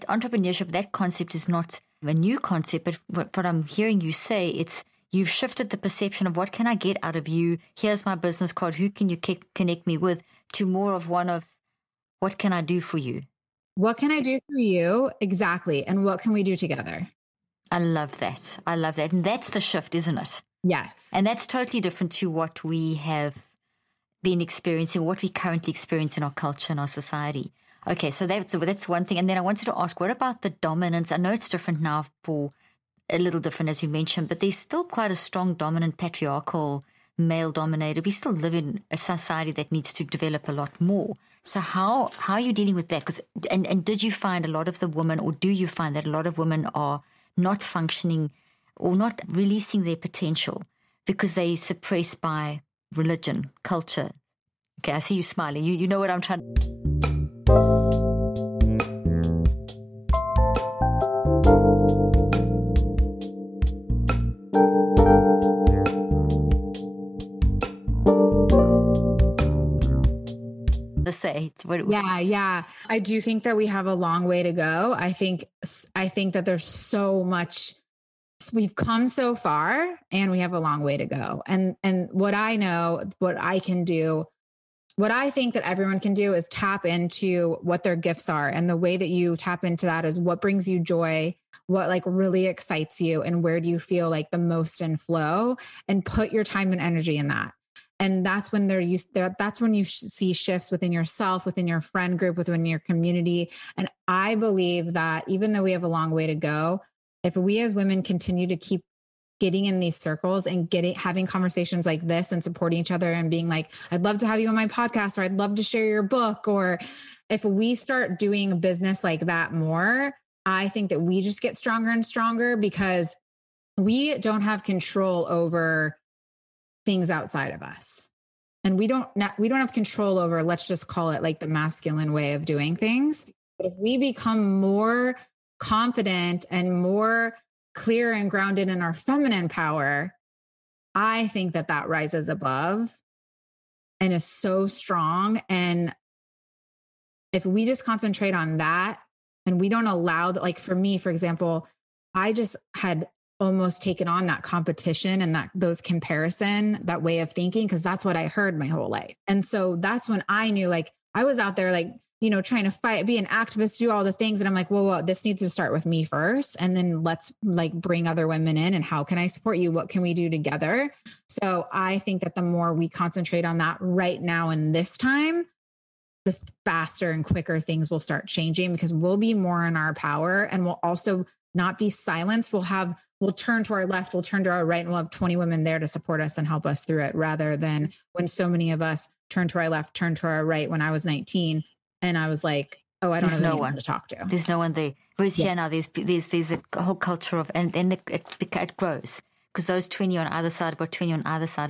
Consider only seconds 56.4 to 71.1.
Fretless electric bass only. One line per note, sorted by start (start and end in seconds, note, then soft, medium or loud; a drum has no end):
56.57 muted fretless electric bass stroke soft
56.85 57.23 D2 medium
57.47 58.26 A1 medium
58.36 muted fretless electric bass stroke soft
58.61 58.78 A2 medium
58.81 muted fretless electric bass stroke soft
59.05 59.44 E2 medium
60.10 muted fretless electric bass stroke soft
60.37 60.54 A1 medium
60.57 muted fretless electric bass stroke soft
60.81 60.98 A#1 medium
61.25 61.42 D2 medium
61.44 62.33 G1 medium
62.33 62.76 A#1 medium
62.76 62.98 A1 medium
63.63 muted fretless electric bass stroke soft
63.90 64.29 A#1 medium
64.97 65.19 G1 medium
65.42 muted fretless electric bass stroke soft
65.67 65.84 G2 medium
65.86 muted fretless electric bass stroke soft
66.11 66.50 D2 medium
67.19 muted fretless electric bass stroke soft
67.42 67.60 G1 medium
67.88 68.04 A1 medium
68.32 68.48 F1 medium
68.50 69.28 A#1 loud
69.40 69.78 D2 medium
69.82 70.04 C2 medium
70.68 muted fretless electric bass stroke soft
70.97 71.05 D2 medium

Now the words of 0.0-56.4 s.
entrepreneurship that concept is not a new concept but what, what i'm hearing you say it's you've shifted the perception of what can i get out of you? Here's my business card. Who can you connect me with to more of one of what can i do for you what can I do for you? Exactly. And what can we do together? I love that. I love that. And that's the shift, isn't it? Yes. And that's totally different to what we have been experiencing, what we currently experience in our culture and our society. Okay, so that's that's one thing. And then I wanted to ask, what about the dominance? I know it's different now for a little different as you mentioned, but there's still quite a strong dominant patriarchal male dominated. We still live in a society that needs to develop a lot more. So how how are you dealing with that? Because and and did you find a lot of the women, or do you find that a lot of women are not functioning or not releasing their potential because they suppressed by religion, culture? Okay, I see you smiling. You you know what I'm trying